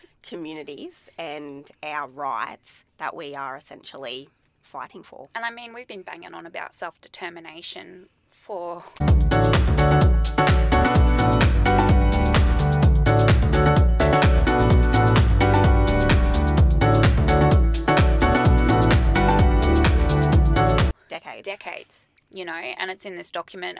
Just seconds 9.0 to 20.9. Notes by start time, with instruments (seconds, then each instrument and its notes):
Already playing: analog synth bass D2
9.08 kick, closed hi-hat, shaker
9.21 closed hi-hat
9.31 analog synth bass A1, grand piano D3 D4 F#4 A4 C#5 F#5, closed hi-hat, open hi-hat, shaker
9.44 closed hi-hat, shaker
9.54 kick, snare, clap, closed hi-hat, shaker
9.67 analog synth bass D2, kick, closed hi-hat
9.78 grand piano D3 D4 F#4 A4 C#5 F#5, snare, closed hi-hat, open hi-hat, shaker
9.91 grand piano D3 D4 F#4 A4 C#5 F#5, shaker
10.01 kick, closed hi-hat, shaker
10.25 closed hi-hat, open hi-hat, shaker
10.38 grand piano D3 D4 F#4 A4 C#5 F#5, shaker
10.48 kick, snare, clap, closed hi-hat, shaker
10.72 analog synth bass D1, grand piano B2 D4 F#4 A4 C#5 F#5, closed hi-hat, open hi-hat, shaker
10.85 grand piano B2 D4 F#4 A4 B4 F#5, closed hi-hat, shaker
10.95 analog synth bass B1, kick, closed hi-hat, shaker
11.08 closed hi-hat
11.18 analog synth bass A1, grand piano B2 D4 F#4 A4 B4 F#5, closed hi-hat, open hi-hat, shaker
11.32 shaker
11.42 kick, snare, clap, closed hi-hat, shaker
11.55 analog synth bass G1, closed hi-hat
11.65 grand piano G3 D4 F#4 G4 B4 F#5, closed hi-hat, open hi-hat, shaker
11.78 grand piano G3 D4 F#4 G4 B4 A5, snare, shaker
11.89 grand piano G3 D4 F#4 G4 B4 F#5, kick, closed hi-hat, shaker
12.12 analog synth bass D1, closed hi-hat, open hi-hat, shaker
12.25 shaker
12.35 kick, snare, clap, closed hi-hat, shaker
12.49 snare
12.59 analog synth bass D2, closed hi-hat, open hi-hat, shaker
12.72 closed hi-hat, shaker
12.83 kick, closed hi-hat, shaker
12.95 closed hi-hat
13.06 analog synth bass A1, grand piano D3 D4 F#4 A4 C#5 F#5, closed hi-hat, open hi-hat, shaker
13.19 closed hi-hat, shaker
13.29 kick, snare, clap, closed hi-hat, shaker
13.42 analog synth bass D2, kick, closed hi-hat
13.53 grand piano D3 D4 F#4 A4 C#5 F#5, snare, closed hi-hat, open hi-hat, shaker
13.66 grand piano D3 D4 F#4 A4 C#5 F#5, closed hi-hat, shaker
13.76 kick, closed hi-hat, shaker
14.00 analog synth bass D2, grand piano D3 D4 F#4 A4 C#5 E5, snare, closed hi-hat, open hi-hat, shaker
14.13 grand piano D3 D4 F#4 A4 C#5 F#5, closed hi-hat, shaker
14.23 kick, clap, closed hi-hat, shaker
14.36 analog synth bass D1, snare
14.47 grand piano B2 D4 F#4 A4 B4 F#5, closed hi-hat, open hi-hat, shaker
14.60 analog synth bass A1, closed hi-hat, shaker
14.70 analog synth bass B1, kick, closed hi-hat, shaker
14.83 closed hi-hat
14.93 analog synth bass A1, grand piano B2 D4 F#4 A4 B4 F#5, closed hi-hat, open hi-hat, shaker
15.07 shaker
15.17 kick, snare, clap, closed hi-hat, shaker
15.30 analog synth bass G1, closed hi-hat
15.40 grand piano G3 D4 F#4 G4 B4 F#5, ambient pad E4, closed hi-hat, open hi-hat, shaker
15.53 grand piano G3 D4 F#4 G4 B4 A5, snare, shaker
15.64 grand piano G3 D4 F#4 G4 B4 F#5, kick, closed hi-hat, shaker
15.87 analog synth bass D1, closed hi-hat, open hi-hat, shaker
16.00 shaker
16.10 kick, snare, clap, closed hi-hat, shaker
16.24 snare
16.34 analog synth bass D2, closed hi-hat, open hi-hat, shaker
16.47 closed hi-hat, shaker
16.57 kick, closed hi-hat, shaker
16.71 closed hi-hat
16.81 analog synth bass A1, grand piano D3 D4 F#4 A4 C#5 F#5, closed hi-hat, open hi-hat, shaker
16.94 closed hi-hat, shaker
17.04 ambient pad D5, kick, snare, clap, closed hi-hat, shaker
17.17 analog synth bass D2, kick, closed hi-hat
17.27 grand piano D3 D4 F#4 A4 C#5 F#5, ambient pad A4 F#5, snare, closed hi-hat, open hi-hat, shaker
17.41 grand piano D3 D4 F#4 A4 C#5 F#5, shaker
17.51 kick, closed hi-hat, shaker
17.74 closed hi-hat, open hi-hat, shaker
17.88 grand piano D3 D4 F#4 A4 C#5 F#5, shaker
17.98 kick, snare, clap, closed hi-hat, shaker
18.21 analog synth bass D1, grand piano B2 D4 F#4 A4 C#5 F#5, closed hi-hat, open hi-hat, shaker
18.35 grand piano B2 D4 F#4 A4 B4 F#5, closed hi-hat, shaker
18.45 analog synth bass B1, kick, closed hi-hat, shaker
18.58 closed hi-hat
18.68 analog synth bass A1, grand piano B2 D4 F#4 A4 B4 F#5, closed hi-hat, open hi-hat, shaker
18.82 shaker
18.91 kick, snare, clap, closed hi-hat, shaker
19.04 analog synth bass G1, closed hi-hat
19.15 grand piano G3 D4 F#4 G4 B4 F#5, closed hi-hat, open hi-hat, shaker
19.28 grand piano G3 D4 F#4 G4 B4 A5, snare, shaker
19.39 grand piano G3 D4 F#4 G4 B4 F#5, kick, closed hi-hat, shaker
19.62 analog synth bass D1, closed hi-hat, open hi-hat, shaker
19.75 shaker
19.85 kick, snare, clap, closed hi-hat, shaker
19.98 snare
20.09 analog synth bass D2, closed hi-hat, open hi-hat, shaker
20.22 closed hi-hat, shaker
20.32 kick, closed hi-hat, shaker
20.46 closed hi-hat
20.56 analog synth bass A1, grand piano D3 D4 F#4 A4 C#5 F#5, closed hi-hat, open hi-hat, shaker
20.69 closed hi-hat, shaker
20.79 kick, snare, clap, closed hi-hat, shaker